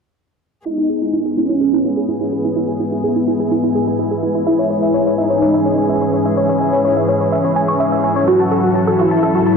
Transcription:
0.66 G#2 E3 G#3 B3 D#4 E4 G#4 B4, closed hi-hat
0.78 E4
0.90 G#4, closed hi-hat
0.94 E5
1.02 E4, closed hi-hat
1.13 E4, closed hi-hat
1.26 G#4
1.37 C#4 E4, closed hi-hat
1.44 G#5
1.49 E4, closed hi-hat
1.61 G#4, closed hi-hat
1.73 E4
1.85 E4, closed hi-hat
1.97 G#4, closed hi-hat
2.09 E4, closed hi-hat
2.21 E4
2.32 G#4, closed hi-hat
2.45 E4, closed hi-hat
2.56 E4
2.68 G#4, closed hi-hat
2.80 E4, closed hi-hat
2.92 E4, closed hi-hat
3.04 G#4, closed hi-hat
3.16 E4
3.28 E4, closed hi-hat
3.40 G#4, closed hi-hat
3.51 E4, closed hi-hat
3.64 E4
3.75 G#4, closed hi-hat
3.87 E4, closed hi-hat
3.99 E4, closed hi-hat
4.11 G#4, closed hi-hat
4.23 E4, closed hi-hat
4.35 E4, closed hi-hat
4.47 C#4 E4 G#4 E5, closed hi-hat
4.59 C#5, closed hi-hat
4.70 C#5, closed hi-hat
4.83 E5, closed hi-hat
4.94 C#5, closed hi-hat
5.06 C#5
5.18 D#4 E5, closed hi-hat
5.30 C#5, closed hi-hat
5.42 C#5, closed hi-hat
5.54 E5
5.66 C#5, closed hi-hat
5.78 C#5, closed hi-hat
5.89 E5, closed hi-hat
6.02 C#5, closed hi-hat
6.13 C#5, closed hi-hat
6.25 E5, closed hi-hat
6.37 C#5, closed hi-hat
6.49 C#5, closed hi-hat
6.61 E5, closed hi-hat
6.73 C#5, closed hi-hat
6.85 C#5, closed hi-hat
6.97 E5
7.09 C#5, closed hi-hat
7.21 C#5, closed hi-hat
7.32 E5, closed hi-hat
7.45 C#5
7.56 G#5, closed hi-hat
7.68 C#6, closed hi-hat
7.80 E5, closed hi-hat
7.92 E5, closed hi-hat
8.04 G#5, closed hi-hat
8.16 C#5, closed hi-hat
8.28 F#3 F#4 A4, closed hi-hat
8.40 A5, closed hi-hat
8.51 A4, closed hi-hat
8.64 F#4, closed hi-hat
8.75 A5, closed hi-hat
8.87 A4
8.99 E4 F#4, closed hi-hat
9.11 A5, closed hi-hat
9.23 A4, closed hi-hat
9.35 F#4
9.47 A5, closed hi-hat

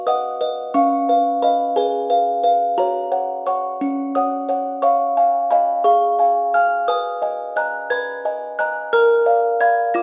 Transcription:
0.07 B4 D#5 F#5 D#6
0.41 B4 D#5
0.74 C#4 F5 C#6
1.09 B4 F5
1.42 B4 D#5 F5 B5
1.76 G#4 B4 G#5
2.10 B4 F5
2.44 B4 F5
2.78 F#4 C#5 A#5
3.12 C#5 F#5
3.46 C#5 F#5 C#6
3.81 C#4
4.15 C#5 F#5 D#6
4.49 C#5 F#5
4.82 C#5 F5 C#6
5.17 F5 G#5
5.51 D#5 F5 G#5 B5
5.84 G#4 F5 C#6
6.19 F5 G#5
6.54 F5 G#5 F6
6.88 B4 G#5 D#6
7.22 D#5 G#5
7.56 D#5 G#5 A#5 F#6
7.90 B4 B5 G#6
8.25 D#5 G#5
8.59 D#5 G#5 A#5 F#6
8.93 A#4 A#5 F6
9.26 D5 F5
9.60 D5 F5 B5 G#6
9.94 F4 D6 A#6

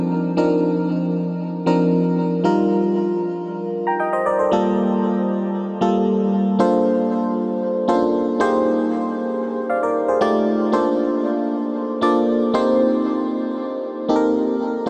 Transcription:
Already playing: F3 C4 D4 D#4 A#4
0.37 F3 C4 D4 D#4 A#4
1.66 F3 C4 D4 D#4 A#4
2.44 G3 D#4 F4 A#4
3.87 G5 A#5
4.00 D#5 G5
4.13 C5 D#5
4.26 A#4 D5
4.39 A4 C5
4.51 G3 A#3 F4 A4
5.81 G3 A#3 F4 A4
6.59 A#3 D4 F4 A4 C5
7.88 A#3 C#4 F4 A4 C5
7.94 D4
8.40 A#3 D#4 G4 G#4 C5
9.70 D5 F5
9.83 A#4 D5
10.08 G#4 C5
10.21 A3 D#4 F4 G4 D5
10.72 A#3 D4 F4 A4 C5
12.01 A#3 D4 F4 A4 D5
12.54 A#3 C4 D#4 G4 C5
14.08 A#3 C4 D#4 G4 A4
14.16 A#4
14.86 A#3 D4 F4

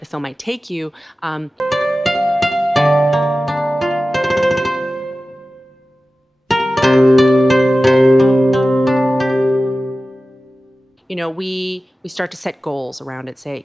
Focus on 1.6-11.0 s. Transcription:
Already playing: A#4 C5
1.72 D5
2.06 F5
2.42 F5
2.76 D3 D5
3.13 A#3
3.48 D4
3.81 F4
4.14 C5
4.24 C5
4.30 C5
4.37 C5
4.42 C5
4.51 C5
4.57 C5
4.65 C5
6.51 A#4
6.77 D5
6.82 C3 C5
7.18 D5
7.50 C5
7.84 C3 C5
8.19 G3
8.53 C4
8.87 D4
9.20 G4

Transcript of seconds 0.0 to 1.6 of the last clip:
film might take you, um,